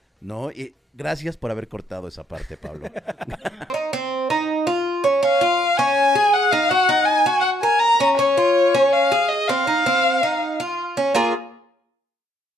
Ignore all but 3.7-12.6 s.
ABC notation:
X:1
M:4/4
L:1/16
Q:1/4=162
K:Bbm
V:1 name="Violin"
z16 | f6 a6 g2 f2 | g4 a4 g2 a2 b3 z | d8 f4 e2 f2- |
f12 z4 | z16 |]
V:2 name="Cuban tres"
E2 C4 E4 F4 D2 | D2 F4 D4 A4 E2 | G2 E4 G4 B4 D2 | D2 F4 D4 A4 C2 |
E2 C4 E4 F4 D2 | [B,FA]2 z12 z2 |]